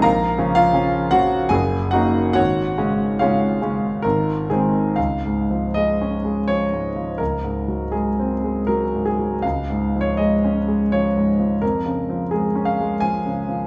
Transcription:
<<
  \new Staff \with { instrumentName = "Grand piano" } { \time 3/4 \key des \major \tempo 4 = 81 << { bes''8. f''8. ges''8 aes''8 ges''8 | ges''4 f''4 bes'8 aes'8 | f''4 ees''4 des''4 | bes'4 aes'4 bes'8 aes'8 |
f''8. des''16 ees''4 des''4 | bes'4 aes'8 f''8 aes''4 | } \\ { <bes' f''>8. f'8. ges'8 aes'8 ges'8 | <ges' des''>4 <f' des''>4. r8 | r2. | r2. |
r2. | r2. | } >> }
  \new Staff \with { instrumentName = "Grand piano" } { \clef bass \time 3/4 \key des \major bes,,8 <des f des'>8 <des f des'>8 <des f des'>8 ges,,8 <des bes ees'>8 | aes,,8 <des aes des'>8 <des aes des'>8 <des aes des'>8 aes,,8 <ees aes c'>8 | \tuplet 3/2 { des,8 aes,8 f8 aes8 des'8 aes8 f8 aes,8 f8 } | \tuplet 3/2 { des,8 aes,8 ges8 aes8 c'8 aes8 ges8 aes,8 ges8 } |
\tuplet 3/2 { des,8 aes,8 f8 aes8 des'8 aes8 f8 aes,8 f8 } | \tuplet 3/2 { f,8 des8 f8 aes8 des'8 aes8 f8 des8 f8 } | }
>>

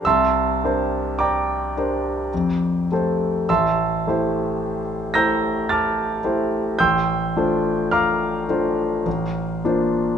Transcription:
\new Staff \with { instrumentName = "Grand piano" } { \time 3/4 \key a \phrygian \tempo 4 = 53 << { <e'' a'' c''' e'''>4 <d'' g'' bes'' d'''>4. r8 | <e'' a'' c''' e'''>4. <bes'' e''' g''' bes'''>8 <a'' d''' f''' a'''>4 | <g'' c''' e''' g'''>4 <f'' bes'' d''' f'''>4. r8 | } \\ { c,8 <d' g' bes' c''>4 <d' g' bes' c''>8 f,8 <a g' a' c''>8 | a,,8 <a e' g' c''>4 <a e' g' c''>4 <a e' g' c''>8 | a,,8 <a d' f' c''>4 <a d' f' c''>8 a,,8 <bes d' f' c''>8 | } >> }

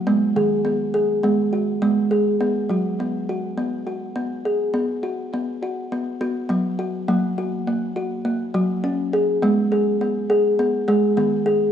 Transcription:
<<
  \new Staff \with { instrumentName = "Kalimba" } { \time 4/4 \key b \major \tempo 4 = 102 b8 gis'8 b8 gis'8 b8 fis'8 b8 gis'8 | r8 fis'8 b8 fis'8 r8 fis'8 b8 gis'8 | r8 fis'8 b8 fis'8 b8 fis'8 b8 fis'8 | ais8 fis'8 ais8 fis'8 ais8 fis'8 r8 gis'8 |
b8 gis'8 b8 gis'8 b8 gis'8 b8 gis'8 | }
  \new Staff \with { instrumentName = "Kalimba" } { \clef bass \time 4/4 \key b \major gis8 dis4. gis4 gis4 | b8 fis4. b4 r4 | b2 r8 b8 fis4 | fis2 r8 fis8 cis'4 |
gis2 r8 gis8 dis4 | }
>>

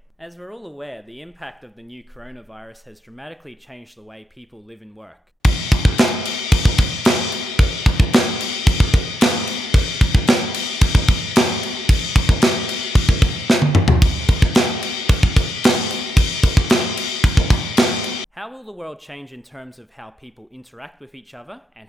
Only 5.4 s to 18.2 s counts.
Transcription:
\new DrumStaff \with { instrumentName = "Drums" } \drummode { \time 4/4 \tempo 4 = 112 <cymc bd>8 <cymc bd>16 bd16 <cymc sn>8 cymc8 <cymc bd>16 bd16 <cymc bd>8 <cymc sn>8 cymc8 | <cymc bd>8 <cymc bd>16 bd16 <cymc sn>8 cymc8 <cymc bd>16 bd16 <cymc bd>8 <cymc sn>8 cymc8 | <cymc bd>8 <cymc bd>16 bd16 <cymc sn>8 cymc8 <cymc bd>16 bd16 <cymc bd>8 <cymc sn>8 cymc8 | <cymc bd>8 <cymc bd>16 bd16 <cymc sn>8 cymc8 <cymc bd>16 bd16 <cymc bd>8 sn16 tommh16 toml16 tomfh16 |
<cymc bd>8 <cymc bd>16 bd16 <cymc sn>8 cymc8 <cymc bd>16 bd16 <cymc bd>8 <cymc sn>8 cymc8 | <cymc bd>8 <cymc bd>16 bd16 <cymc sn>8 cymc8 <cymc bd>16 bd16 <cymc bd>8 <cymc sn>8 cymc8 | }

